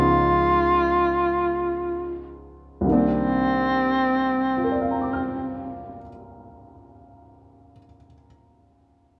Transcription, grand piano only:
0, 0, Header, 1, 2, 480
1, 0, Start_track
1, 0, Key_signature, -3, "minor"
1, 0, Tempo, 1500000
1, 384, Tempo, 1639344
1, 864, Tempo, 1699717
1, 865, Time_signature, 4, 2, 24, 8
1, 2657, End_track
2, 0, Start_track
2, 0, Title_t, "Grand piano"
2, 0, Program_c, 0, 0
2, 0, Control_c, 0, 64, 127
2, 0, Note_on_c, 0, 37, 51
2, 0, Note_on_c, 0, 49, 48
2, 0, Note_on_c, 0, 53, 44
2, 0, Note_on_c, 0, 59, 44
2, 0, Note_on_c, 0, 63, 52
2, 856, Note_on_c, 0, 36, 45
2, 861, Note_off_c, 0, 37, 0
2, 864, Note_on_c, 0, 48, 43
2, 865, Note_off_c, 0, 49, 0
2, 868, Note_off_c, 0, 53, 0
2, 869, Control_c, 0, 64, 0
2, 870, Note_on_c, 0, 51, 43
2, 873, Note_off_c, 0, 59, 0
2, 876, Note_off_c, 0, 63, 0
2, 879, Note_on_c, 0, 58, 42
2, 887, Note_on_c, 0, 62, 50
2, 922, Control_c, 0, 64, 127
2, 1353, Note_on_c, 0, 65, 34
2, 1372, Note_on_c, 0, 70, 34
2, 1395, Note_on_c, 0, 74, 33
2, 1421, Note_on_c, 0, 77, 32
2, 1449, Note_on_c, 0, 82, 29
2, 1479, Note_on_c, 0, 86, 28
2, 1511, Note_on_c, 0, 89, 27
2, 1751, Note_off_c, 0, 36, 0
2, 1759, Note_off_c, 0, 48, 0
2, 1765, Note_off_c, 0, 51, 0
2, 1774, Note_off_c, 0, 58, 0
2, 1782, Note_off_c, 0, 62, 0
2, 2236, Note_off_c, 0, 65, 0
2, 2256, Note_off_c, 0, 70, 0
2, 2278, Note_off_c, 0, 74, 0
2, 2305, Note_off_c, 0, 77, 0
2, 2333, Note_off_c, 0, 82, 0
2, 2362, Note_off_c, 0, 86, 0
2, 2395, Note_off_c, 0, 89, 0
2, 2657, End_track
0, 0, End_of_file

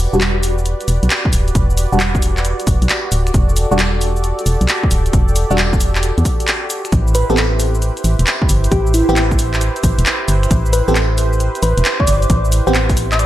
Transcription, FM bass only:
0, 0, Header, 1, 2, 480
1, 0, Start_track
1, 0, Key_signature, 1, "minor"
1, 0, Tempo, 447761
1, 1663, Time_signature, 4, 2, 24, 8
1, 14210, End_track
2, 0, Start_track
2, 0, Title_t, "FM bass"
2, 0, Program_c, 0, 39
2, 143, Note_on_c, 0, 28, 79
2, 800, Note_off_c, 0, 28, 0
2, 943, Note_on_c, 0, 28, 80
2, 1064, Note_off_c, 0, 28, 0
2, 1103, Note_on_c, 0, 35, 97
2, 1163, Note_off_c, 0, 35, 0
2, 1423, Note_on_c, 0, 26, 85
2, 1623, Note_off_c, 0, 26, 0
2, 1663, Note_on_c, 0, 28, 99
2, 2000, Note_off_c, 0, 28, 0
2, 2064, Note_on_c, 0, 28, 78
2, 2720, Note_off_c, 0, 28, 0
2, 2862, Note_on_c, 0, 28, 83
2, 2983, Note_off_c, 0, 28, 0
2, 3023, Note_on_c, 0, 35, 95
2, 3083, Note_off_c, 0, 35, 0
2, 3343, Note_on_c, 0, 26, 84
2, 3544, Note_off_c, 0, 26, 0
2, 3582, Note_on_c, 0, 28, 98
2, 3920, Note_off_c, 0, 28, 0
2, 3982, Note_on_c, 0, 28, 79
2, 4640, Note_off_c, 0, 28, 0
2, 4782, Note_on_c, 0, 28, 80
2, 4903, Note_off_c, 0, 28, 0
2, 4943, Note_on_c, 0, 35, 97
2, 5003, Note_off_c, 0, 35, 0
2, 5262, Note_on_c, 0, 26, 90
2, 5463, Note_off_c, 0, 26, 0
2, 5503, Note_on_c, 0, 28, 100
2, 5840, Note_off_c, 0, 28, 0
2, 5904, Note_on_c, 0, 28, 80
2, 6560, Note_off_c, 0, 28, 0
2, 6623, Note_on_c, 0, 40, 104
2, 6683, Note_off_c, 0, 40, 0
2, 7422, Note_on_c, 0, 33, 101
2, 7759, Note_off_c, 0, 33, 0
2, 7824, Note_on_c, 0, 33, 80
2, 8480, Note_off_c, 0, 33, 0
2, 8622, Note_on_c, 0, 33, 78
2, 8743, Note_off_c, 0, 33, 0
2, 8783, Note_on_c, 0, 28, 92
2, 8843, Note_off_c, 0, 28, 0
2, 9103, Note_on_c, 0, 31, 88
2, 9304, Note_off_c, 0, 31, 0
2, 9343, Note_on_c, 0, 33, 100
2, 9680, Note_off_c, 0, 33, 0
2, 9744, Note_on_c, 0, 33, 83
2, 10400, Note_off_c, 0, 33, 0
2, 10543, Note_on_c, 0, 33, 79
2, 10664, Note_off_c, 0, 33, 0
2, 10704, Note_on_c, 0, 28, 98
2, 10763, Note_off_c, 0, 28, 0
2, 11023, Note_on_c, 0, 31, 86
2, 11224, Note_off_c, 0, 31, 0
2, 11263, Note_on_c, 0, 33, 97
2, 11600, Note_off_c, 0, 33, 0
2, 11664, Note_on_c, 0, 33, 81
2, 12320, Note_off_c, 0, 33, 0
2, 12463, Note_on_c, 0, 33, 82
2, 12584, Note_off_c, 0, 33, 0
2, 12623, Note_on_c, 0, 28, 100
2, 12683, Note_off_c, 0, 28, 0
2, 12943, Note_on_c, 0, 31, 87
2, 13143, Note_off_c, 0, 31, 0
2, 13183, Note_on_c, 0, 33, 104
2, 13520, Note_off_c, 0, 33, 0
2, 13584, Note_on_c, 0, 33, 81
2, 14210, Note_off_c, 0, 33, 0
2, 14210, End_track
0, 0, End_of_file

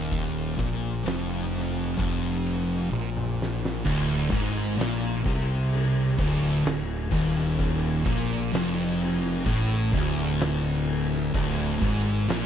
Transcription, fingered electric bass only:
0, 0, Header, 1, 2, 480
1, 0, Start_track
1, 0, Tempo, 936037
1, 61, Time_signature, 4, 2, 24, 8
1, 6387, End_track
2, 0, Start_track
2, 0, Title_t, "Fingered electric bass"
2, 0, Program_c, 0, 33
2, 0, Note_on_c, 0, 27, 93
2, 279, Note_off_c, 0, 27, 0
2, 303, Note_on_c, 0, 34, 95
2, 524, Note_off_c, 0, 34, 0
2, 535, Note_on_c, 0, 29, 94
2, 995, Note_off_c, 0, 29, 0
2, 1023, Note_on_c, 0, 29, 86
2, 1479, Note_off_c, 0, 29, 0
2, 1495, Note_on_c, 0, 34, 96
2, 1954, Note_off_c, 0, 34, 0
2, 1977, Note_on_c, 0, 26, 93
2, 2199, Note_off_c, 0, 26, 0
2, 2219, Note_on_c, 0, 32, 102
2, 2440, Note_off_c, 0, 32, 0
2, 2456, Note_on_c, 0, 34, 104
2, 2678, Note_off_c, 0, 34, 0
2, 2699, Note_on_c, 0, 36, 100
2, 3156, Note_off_c, 0, 36, 0
2, 3174, Note_on_c, 0, 26, 101
2, 3397, Note_off_c, 0, 26, 0
2, 3414, Note_on_c, 0, 26, 86
2, 3637, Note_off_c, 0, 26, 0
2, 3654, Note_on_c, 0, 27, 105
2, 4114, Note_off_c, 0, 27, 0
2, 4133, Note_on_c, 0, 34, 105
2, 4357, Note_off_c, 0, 34, 0
2, 4369, Note_on_c, 0, 29, 111
2, 4833, Note_off_c, 0, 29, 0
2, 4852, Note_on_c, 0, 33, 95
2, 5078, Note_off_c, 0, 33, 0
2, 5094, Note_on_c, 0, 26, 105
2, 5798, Note_off_c, 0, 26, 0
2, 5816, Note_on_c, 0, 26, 98
2, 6042, Note_off_c, 0, 26, 0
2, 6058, Note_on_c, 0, 32, 108
2, 6284, Note_off_c, 0, 32, 0
2, 6301, Note_on_c, 0, 34, 104
2, 6387, Note_off_c, 0, 34, 0
2, 6387, End_track
0, 0, End_of_file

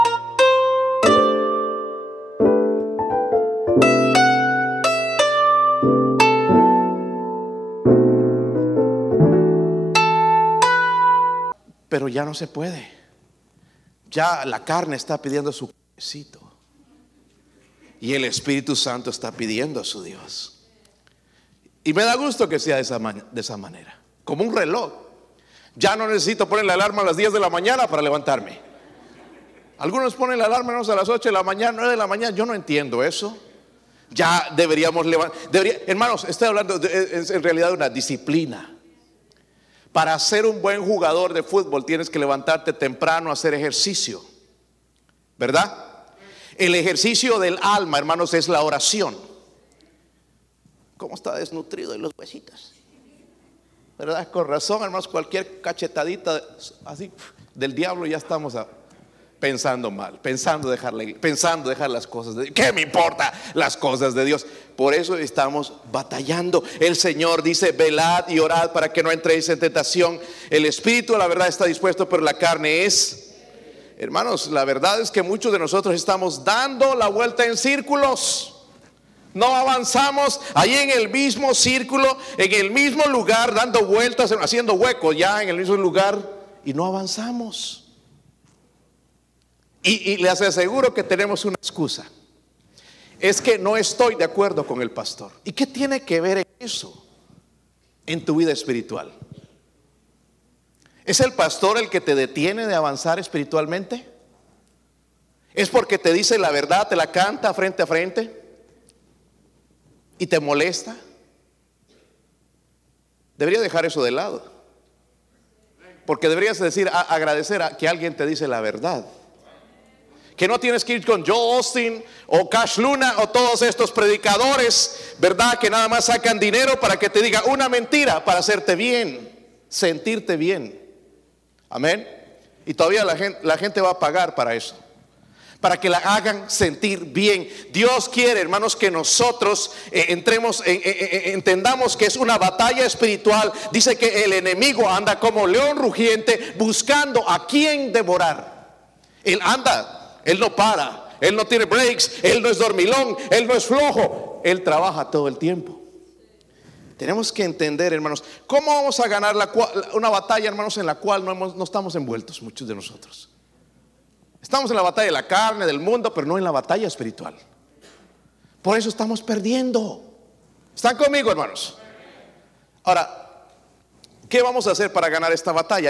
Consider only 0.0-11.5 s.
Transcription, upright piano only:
0, 0, Header, 1, 2, 480
1, 0, Start_track
1, 0, Tempo, 681818
1, 743, Time_signature, 4, 2, 24, 8
1, 8110, End_track
2, 0, Start_track
2, 0, Title_t, "Upright piano"
2, 0, Program_c, 0, 0
2, 0, Note_on_c, 0, 46, 67
2, 0, Note_on_c, 0, 58, 62
2, 0, Note_on_c, 0, 62, 59
2, 0, Note_on_c, 0, 67, 63
2, 0, Note_on_c, 0, 72, 71
2, 708, Note_off_c, 0, 46, 0
2, 713, Note_off_c, 0, 58, 0
2, 718, Note_off_c, 0, 62, 0
2, 724, Note_off_c, 0, 67, 0
2, 726, Note_on_c, 0, 57, 66
2, 729, Note_off_c, 0, 72, 0
2, 740, Note_on_c, 0, 62, 57
2, 755, Note_on_c, 0, 67, 61
2, 768, Note_on_c, 0, 71, 62
2, 813, Note_on_c, 0, 72, 75
2, 814, Note_off_c, 0, 71, 0
2, 1675, Note_off_c, 0, 57, 0
2, 1683, Note_off_c, 0, 62, 0
2, 1689, Note_on_c, 0, 57, 72
2, 1690, Note_off_c, 0, 67, 0
2, 1700, Note_on_c, 0, 62, 63
2, 1717, Note_on_c, 0, 67, 62
2, 1720, Note_off_c, 0, 72, 0
2, 1727, Note_on_c, 0, 71, 79
2, 1946, Note_off_c, 0, 67, 0
2, 1951, Note_off_c, 0, 71, 0
2, 2103, Note_on_c, 0, 81, 57
2, 2182, Note_on_c, 0, 79, 66
2, 2183, Note_off_c, 0, 81, 0
2, 2191, Note_on_c, 0, 71, 57
2, 2328, Note_off_c, 0, 79, 0
2, 2333, Note_off_c, 0, 71, 0
2, 2337, Note_on_c, 0, 77, 58
2, 2341, Note_on_c, 0, 69, 54
2, 2565, Note_off_c, 0, 77, 0
2, 2567, Note_off_c, 0, 69, 0
2, 2585, Note_on_c, 0, 74, 63
2, 2586, Note_on_c, 0, 65, 52
2, 2637, Note_off_c, 0, 57, 0
2, 2642, Note_off_c, 0, 62, 0
2, 2647, Note_on_c, 0, 48, 59
2, 2655, Note_on_c, 0, 57, 58
2, 2667, Note_on_c, 0, 62, 60
2, 2676, Note_on_c, 0, 67, 57
2, 2686, Note_on_c, 0, 71, 70
2, 2809, Note_off_c, 0, 65, 0
2, 2809, Note_off_c, 0, 74, 0
2, 4067, Note_off_c, 0, 48, 0
2, 4071, Note_off_c, 0, 57, 0
2, 4077, Note_off_c, 0, 62, 0
2, 4082, Note_off_c, 0, 67, 0
2, 4087, Note_off_c, 0, 71, 0
2, 4099, Note_on_c, 0, 48, 49
2, 4105, Note_on_c, 0, 57, 43
2, 4110, Note_on_c, 0, 62, 44
2, 4113, Note_on_c, 0, 67, 45
2, 4122, Note_on_c, 0, 71, 52
2, 4568, Note_on_c, 0, 54, 62
2, 4581, Note_off_c, 0, 48, 0
2, 4581, Note_on_c, 0, 59, 59
2, 4585, Note_off_c, 0, 57, 0
2, 4587, Note_off_c, 0, 62, 0
2, 4589, Note_off_c, 0, 67, 0
2, 4593, Note_off_c, 0, 71, 0
2, 4596, Note_on_c, 0, 64, 61
2, 4611, Note_on_c, 0, 69, 73
2, 5517, Note_off_c, 0, 54, 0
2, 5523, Note_off_c, 0, 59, 0
2, 5528, Note_on_c, 0, 47, 77
2, 5531, Note_off_c, 0, 64, 0
2, 5538, Note_on_c, 0, 57, 71
2, 5539, Note_off_c, 0, 69, 0
2, 5546, Note_on_c, 0, 60, 66
2, 5556, Note_on_c, 0, 63, 66
2, 5568, Note_on_c, 0, 66, 80
2, 6011, Note_off_c, 0, 57, 0
2, 6012, Note_off_c, 0, 63, 0
2, 6015, Note_off_c, 0, 60, 0
2, 6019, Note_on_c, 0, 71, 60
2, 6022, Note_on_c, 0, 63, 52
2, 6026, Note_off_c, 0, 66, 0
2, 6166, Note_off_c, 0, 71, 0
2, 6168, Note_off_c, 0, 63, 0
2, 6169, Note_on_c, 0, 69, 68
2, 6172, Note_on_c, 0, 60, 55
2, 6401, Note_off_c, 0, 69, 0
2, 6402, Note_off_c, 0, 60, 0
2, 6415, Note_on_c, 0, 66, 65
2, 6422, Note_on_c, 0, 57, 52
2, 6475, Note_on_c, 0, 52, 83
2, 6476, Note_off_c, 0, 47, 0
2, 6479, Note_off_c, 0, 57, 0
2, 6489, Note_on_c, 0, 57, 69
2, 6502, Note_on_c, 0, 62, 74
2, 6516, Note_on_c, 0, 64, 73
2, 6553, Note_off_c, 0, 66, 0
2, 6564, Note_on_c, 0, 66, 88
2, 6568, Note_off_c, 0, 64, 0
2, 8110, Note_off_c, 0, 52, 0
2, 8110, Note_off_c, 0, 57, 0
2, 8110, Note_off_c, 0, 62, 0
2, 8110, Note_off_c, 0, 66, 0
2, 8110, End_track
0, 0, End_of_file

